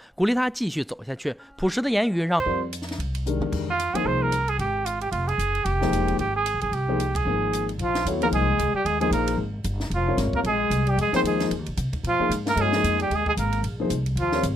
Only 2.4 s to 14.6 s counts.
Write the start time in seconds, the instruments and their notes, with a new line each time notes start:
2.40 trumpet C5
2.45 upright bass F2, grand piano G3 C4 F4 A#4 D5
2.73 hi-hat pedal, ride
2.82 snare
2.88 snare, ride
2.98 upright bass C2, ride
3.15 ride
3.26 grand piano D#3 G#3 D4 G4 A#4, hi-hat pedal
3.40 upright bass D#2, mid tom
3.52 upright bass F2, kick, crash
3.70 trumpet F4
3.80 hi-hat pedal, ride
3.94 upright bass D#2, grand piano F3 A#3 D#4 G#4 C5, trumpet G#4, ride
4.05 upright bass C2, trumpet C5
4.23 trumpet A#4
4.32 hi-hat pedal, ride
4.48 trumpet G#4, ride
4.59 upright bass G#1, trumpet G4, ride
4.85 trumpet F4, hi-hat pedal, ride
5.01 trumpet G4, ride
5.11 upright bass F1, trumpet F4, ride
5.28 trumpet G#4, ride
5.38 upright bass F#1, hi-hat pedal, ride
5.55 ride
5.65 upright bass F1, trumpet G4, ride
5.81 grand piano F3 G#3 A#3 D#4 C5, snare
5.91 upright bass E1, hi-hat pedal, ride
6.08 ride
6.19 upright bass G#1, trumpet G4, ride
6.36 trumpet G#4
6.46 hi-hat pedal, ride
6.54 upright bass C2
6.61 upright bass G1, trumpet G#4, ride
6.71 upright bass C2, trumpet G4, ride
6.88 grand piano F3 A#3 D#4 G#4 C5
7.00 hi-hat pedal, ride
7.15 trumpet G#4, kick, ride
7.25 upright bass G#1, grand piano F3 A#3 D#4 G#4 C5
7.53 hi-hat pedal, ride
7.69 ride
7.78 upright bass A#1, trombone F3, trumpet F4, ride
7.95 snare, ride
8.05 upright bass D#2, grand piano F#3 B3 E4 A4 C#5, hi-hat pedal, ride
8.21 grand piano F3 A#3 D#4 G#4 C5, trombone A#3, trumpet A#4, ride
8.32 upright bass C2, trombone G#3, trumpet G#4, ride
8.58 upright bass C#2, hi-hat pedal, ride
8.73 trombone G3, trumpet G4, muted upright bass stroke
8.85 upright bass D#2, trombone G#3, trumpet G#4, ride
9.00 grand piano F3 A#3 D#4 G#4 C5, trombone G#3, trumpet G#4, ride
9.11 upright bass A#1, trombone A#3, trumpet A#4, hi-hat pedal, ride
9.28 ride
9.37 upright bass G#1
9.64 upright bass G1, hi-hat pedal, ride
9.80 snare
9.90 upright bass F1, ride
9.94 trombone F3, trumpet F4
10.07 grand piano C3 G3 F4 A#4 C#5
10.17 upright bass G#1, snare, hi-hat pedal, ride
10.33 trombone A#3, trumpet A#4, muted upright bass stroke, kick
10.43 upright bass A#1, trombone G#3, trumpet G#4, ride
10.70 upright bass C2, hi-hat pedal, ride
10.87 trombone G3, trumpet G4, ride
10.97 upright bass F2, trombone G#3, ride
11.01 trumpet G#4
11.12 grand piano F3 A#3 D#4 G#4 C5, trombone C4, muted upright bass stroke, snare, ride
11.16 trumpet C5
11.23 upright bass D#2, trombone G#3, hi-hat pedal, ride
11.27 trumpet G#4
11.40 snare, ride
11.51 upright bass F2, ride
11.59 upright bass D#2
11.66 upright bass A#1, ride
11.77 upright bass C3, hi-hat pedal, ride
11.92 muted upright bass stroke, kick, ride
12.03 upright bass A#2, trombone F3, ride
12.09 trumpet F4
12.19 grand piano F3 A#3 D#4 G#4 C5, muted upright bass stroke
12.29 upright bass G#2, hi-hat pedal, ride
12.46 trombone A#3, trumpet A#4, snare, ride
12.56 upright bass G2, grand piano F#3 B3 E4 A4 C#5, trombone G#3, ride
12.61 trumpet G#4
12.73 grand piano F3 A#3 D#4 G#4 C5, snare
12.84 upright bass F2, hi-hat pedal, ride
13.00 trombone G3, trumpet G4, ride
13.10 upright bass D#2, trombone G#3, ride
13.15 trumpet G#4
13.26 trombone G#3, trumpet G#4, kick
13.37 upright bass G#1, trombone A#3, trumpet A#4, hi-hat pedal, ride
13.53 ride
13.63 upright bass A#1, ride
13.80 grand piano F3 A#3 D#4 G#4 C5
13.90 upright bass C2, hi-hat pedal, ride
14.06 ride
14.16 upright bass D#2, trombone F3, ride
14.20 trumpet F4
14.32 grand piano G3 C4 F4 A#4 C#5, snare
14.43 upright bass G#1, hi-hat pedal, ride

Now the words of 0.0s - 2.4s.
鼓励他继续走下去。朴实的言言语让。